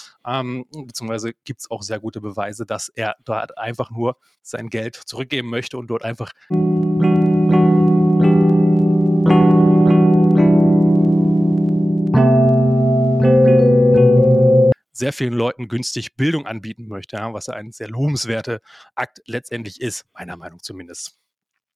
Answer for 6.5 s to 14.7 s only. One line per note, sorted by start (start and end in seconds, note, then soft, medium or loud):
6.50 6.92 E3 medium
6.50 6.93 G3 medium
6.50 6.94 D4 medium
6.50 6.95 F#4 loud
7.00 7.47 E3 medium
7.00 7.47 G3 medium
7.00 7.48 D4 medium
7.00 7.49 F#4 medium
7.49 8.18 E3 medium
7.49 8.18 G3 medium
7.49 8.19 D4 medium
7.49 8.19 F#4 loud
8.20 9.22 E3 medium
8.20 9.23 G3 medium
8.20 9.24 D4 medium
8.24 9.24 G4 medium
9.26 9.81 E3 loud
9.26 9.82 G3 loud
9.26 9.82 D4 loud
9.31 9.83 F#4 loud
9.86 10.33 E3 medium
9.86 10.33 G3 medium
9.86 10.34 D4 medium
9.90 10.35 F#4 medium
10.35 11.71 E3 medium
10.35 11.71 G3 medium
10.35 11.72 D4 medium
10.39 11.73 E4 loud
12.14 13.15 C3 loud
12.14 13.16 A3 medium
12.14 13.17 B3 medium
12.14 13.17 G4 loud
12.14 13.19 E5 loud
13.20 13.42 C3 medium
13.20 13.43 A3 medium
13.20 13.44 B3 medium
13.20 13.55 C5 medium
13.25 13.44 G4 medium
13.43 13.90 C3 medium
13.43 13.91 A3 medium
13.43 13.91 B3 medium
13.48 13.92 F#4 medium
13.59 14.13 B4 loud
13.93 14.72 B2 medium
13.93 14.72 C3 medium
13.93 14.72 A3 medium
13.97 14.72 F#4 medium
14.17 14.72 C5 medium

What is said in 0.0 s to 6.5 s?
Ähm, beziehungsweise gibt es auch sehr gute Beweise, dass er dort einfach nur sein Geld zurückgeben möchte und dort einfach